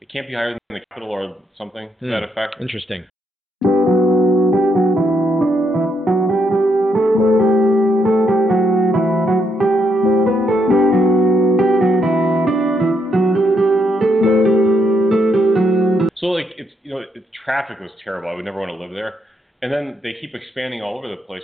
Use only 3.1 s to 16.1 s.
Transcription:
3.62 clean electric guitar G3 G4, tine electric piano B3 D4
3.67 tine electric piano B4
3.86 clean electric guitar F#3 F#4
4.53 clean electric guitar G3 G4
4.75 clean electric guitar F#3 F#4
4.97 clean electric guitar E3 E4
5.41 clean electric guitar D4 D5
5.74 clean electric guitar E3 E4
6.07 clean electric guitar F#3 F#4
6.29 clean electric guitar G3 G4
6.51 clean electric guitar G3 G4
6.95 clean electric guitar A3 A4
7.15 tine electric piano A3 E4, clean electric guitar A3 A4
7.20 tine electric piano C5
7.39 clean electric guitar G3 G4
8.05 clean electric guitar A3 A4
8.28 clean electric guitar G3 G4
8.50 clean electric guitar F#3 F#4
8.94 clean electric guitar E3 E4
9.27 clean electric guitar F#3 F#4
9.60 clean electric guitar G3 G4
10.03 tine electric piano A3 E4 C5
10.26 clean electric guitar B3 B4
10.48 clean electric guitar A3 A4
10.67 clean electric guitar G3 G4, tine electric piano B3 D4
10.73 tine electric piano B4
10.92 clean electric guitar F#3 F#4
11.59 clean electric guitar G3 G4
11.81 clean electric guitar F#3 F#4
12.03 clean electric guitar E3 E4
12.47 clean electric guitar D4 D5
12.80 clean electric guitar E3 E4
13.13 clean electric guitar F#3 F#4
13.35 clean electric guitar G3 G4
13.57 clean electric guitar G3 G4
14.01 clean electric guitar A3 A4
14.21 tine electric piano A3 E4, clean electric guitar A3 A4
14.26 tine electric piano C5
14.45 clean electric guitar G3 G4
15.11 clean electric guitar A3 A4
15.34 clean electric guitar G3 G4
15.55 clean electric guitar F#3 F#4
16.00 clean electric guitar E3 E4

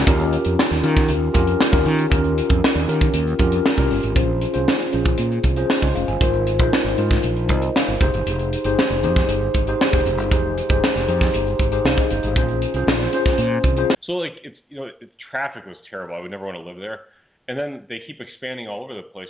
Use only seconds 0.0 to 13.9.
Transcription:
0.07 fretless electric bass D#2, tine electric piano C#4 F4 G4 A#4, kick, closed hi-hat
0.20 closed hi-hat
0.33 closed hi-hat
0.45 fretless electric bass F2, closed hi-hat
0.59 snare
0.71 fretless electric bass D#2, snare
0.83 fretless electric bass D#3, tine electric piano C#4 F4 G4 A#4, closed hi-hat
0.96 kick, snare, closed hi-hat
1.09 fretless electric bass D#2, closed hi-hat
1.34 fretless electric bass F2, tine electric piano C#4 F4 G4 A#4, kick, closed hi-hat
1.47 closed hi-hat
1.61 snare
1.72 fretless electric bass D#2, tine electric piano C#4 F4 G4 A#4, kick
1.86 fretless electric bass D#3, open hi-hat
1.98 closed hi-hat
2.10 fretless electric bass D#2, tine electric piano C#4 F4 G4 A#4, kick, closed hi-hat
2.24 closed hi-hat
2.38 closed hi-hat
2.50 fretless electric bass F2, kick, closed hi-hat
2.64 snare
2.75 fretless electric bass D#2
2.88 fretless electric bass D#3, tine electric piano C#4 F4 G4 A#4, closed hi-hat
3.01 kick, closed hi-hat
3.14 fretless electric bass D#2, closed hi-hat
3.27 closed hi-hat
3.39 fretless electric bass F2, tine electric piano C#4 F4 G4 A#4, kick, closed hi-hat
3.52 closed hi-hat
3.66 snare
3.77 fretless electric bass C2, tine electric piano C#4 F4 G4 A#4, kick, closed hi-hat
3.91 fretless electric bass G1, open hi-hat
4.03 fretless electric bass G#1, closed hi-hat
4.15 fretless electric bass A#1, tine electric piano C#4 F4 G#4 C5, kick, closed hi-hat
4.41 closed hi-hat
4.53 fretless electric bass C2, tine electric piano C#4 F4 G#4 C5, closed hi-hat
4.68 snare
4.92 fretless electric bass A#1, tine electric piano C#4 F4 G#4 C5, closed hi-hat
5.05 kick, closed hi-hat
5.18 fretless electric bass A#2, closed hi-hat
5.32 closed hi-hat
5.44 fretless electric bass C2, kick, closed hi-hat
5.56 tine electric piano C#4 F4 G#4 C5, closed hi-hat
5.70 snare
5.82 fretless electric bass C#2, tine electric piano D#5, kick
5.95 fretless electric bass F1, tine electric piano F5, closed hi-hat
6.08 fretless electric bass G1, tine electric piano G#5, closed hi-hat
6.20 fretless electric bass G#1, tine electric piano D#4 F4 A#4 C5, kick, closed hi-hat
6.33 closed hi-hat
6.47 closed hi-hat
6.59 fretless electric bass A#1, tine electric piano D#4 F4 A#4 C5, kick, closed hi-hat
6.73 snare
6.85 fretless electric bass G#1
6.98 fretless electric bass G#2, tine electric piano D#4 F4 A#4 C5, closed hi-hat
7.11 kick, snare, closed hi-hat
7.23 fretless electric bass A#1, closed hi-hat
7.37 closed hi-hat
7.49 fretless electric bass C2, tine electric piano D#5, kick, closed hi-hat
7.62 closed hi-hat
7.76 tine electric piano F5, snare
7.88 fretless electric bass G1, tine electric piano C5, closed hi-hat
8.01 fretless electric bass F1, tine electric piano D#4 G4 G#4 C5, kick, closed hi-hat
8.14 fretless electric bass G1, closed hi-hat
8.26 fretless electric bass F1, closed hi-hat
8.39 closed hi-hat
8.53 closed hi-hat
8.64 fretless electric bass G1, tine electric piano D#4 G4 G#4 C5, closed hi-hat
8.79 snare
8.90 fretless electric bass F1, closed hi-hat
9.03 fretless electric bass F2, tine electric piano D#4 G4 G#4 C5, closed hi-hat
9.16 kick, snare, closed hi-hat
9.28 fretless electric bass G1, closed hi-hat
9.54 fretless electric bass G#1, kick, closed hi-hat
9.67 tine electric piano D#4 G4 G#4 C5, closed hi-hat
9.81 snare
9.93 fretless electric bass F1, tine electric piano D#4 G4 G#4 C5, kick
10.05 fretless electric bass F1, closed hi-hat
10.18 fretless electric bass G1, closed hi-hat
10.31 fretless electric bass F1, tine electric piano D#4 G4 G#4 C5, kick, closed hi-hat
10.58 closed hi-hat
10.69 fretless electric bass G1, tine electric piano D#4 G4 G#4 C5, kick, closed hi-hat
10.84 snare
10.96 fretless electric bass F1, snare
11.08 fretless electric bass F2, tine electric piano D#4 G4 G#4 C5, closed hi-hat
11.21 kick, snare, closed hi-hat
11.34 fretless electric bass G1, closed hi-hat
11.47 closed hi-hat
11.59 fretless electric bass G#1, kick, closed hi-hat
11.72 tine electric piano D#4 G4 G#4 C5, closed hi-hat
11.85 fretless electric bass C2, tine electric piano F5, snare
11.97 tine electric piano D#5, kick, closed hi-hat
12.11 fretless electric bass G1, tine electric piano C5, closed hi-hat
12.23 fretless electric bass G#1, tine electric piano G#4, closed hi-hat
12.36 fretless electric bass A#1, tine electric piano C#4 F4 G#4 C5, kick, closed hi-hat
12.49 closed hi-hat
12.62 closed hi-hat
12.74 fretless electric bass C2, tine electric piano C#4 F4 G#4 C5, closed hi-hat
12.87 fretless electric bass A#1, snare
12.99 snare, closed hi-hat
13.13 tine electric piano C#4 F4 G#4 C5, closed hi-hat
13.26 kick, snare, closed hi-hat
13.38 fretless electric bass A#2, closed hi-hat
13.64 fretless electric bass C2, kick, closed hi-hat
13.77 tine electric piano C#4 F4 G#4 C5, closed hi-hat
13.90 snare

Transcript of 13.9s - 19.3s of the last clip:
So like it's you know it, traffic was terrible. I would never want to live there. And then they keep expanding all over the place.